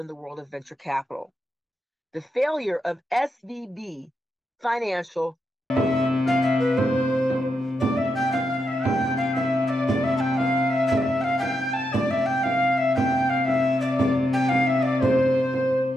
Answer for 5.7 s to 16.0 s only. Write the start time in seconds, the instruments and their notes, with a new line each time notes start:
Already playing: viola da gamba C3
5.76 recorder E5, shawm E5, frame drum
5.92 shawm E5
6.26 shawm F5, recorder F5, frame drum
6.42 recorder E5, shawm E5
6.60 recorder B4
6.77 recorder C5, shawm C5, frame drum
6.96 frame drum
7.30 frame drum
7.80 viola da gamba C3, shawm D5, recorder D5, frame drum
7.97 recorder E5, shawm E5, frame drum
8.15 recorder G5, shawm G5
8.32 recorder F5, shawm F5, frame drum
8.49 shawm F5
8.66 shawm E5, recorder E5
8.83 shawm G5, recorder G5, frame drum
9.03 frame drum
9.17 recorder F5
9.34 shawm E5, recorder E5, frame drum
9.67 shawm D5, recorder D5 E5
9.86 shawm D5, recorder D5, frame drum
10.04 recorder E5, shawm E5, frame drum
10.17 recorder G5 A5, shawm G5
10.37 recorder F5, shawm F5, frame drum
10.70 recorder E5, shawm E5
10.87 recorder E5, shawm E5
10.92 frame drum
10.97 recorder D5
11.02 recorder E5, shawm E5
11.08 frame drum
11.21 recorder F5 G5, shawm F5
11.39 recorder G5, shawm G5, frame drum
11.59 shawm G5
11.73 recorder A5, shawm A5
11.78 frame drum
11.93 viola da gamba C3, recorder D5, shawm D5, frame drum
12.11 recorder E5, frame drum
12.26 recorder G5, shawm G5
12.43 recorder F5, shawm F5, frame drum
12.77 recorder E5, shawm E5
12.96 recorder G5, shawm G5, frame drum
13.13 frame drum
13.29 recorder F5, shawm F5
13.45 recorder E5, frame drum
13.49 shawm E5
13.81 recorder D5, shawm D5
13.96 shawm D5, recorder D5, frame drum
14.17 frame drum
14.33 recorder G5
14.49 recorder F5, shawm F5, frame drum
14.67 recorder E5, shawm E5
14.83 recorder D5, shawm D5
15.01 shawm C5, recorder C5, frame drum
15.54 frame drum
15.70 frame drum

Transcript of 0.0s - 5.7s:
in the world of venture capital. The failure of SVB Financial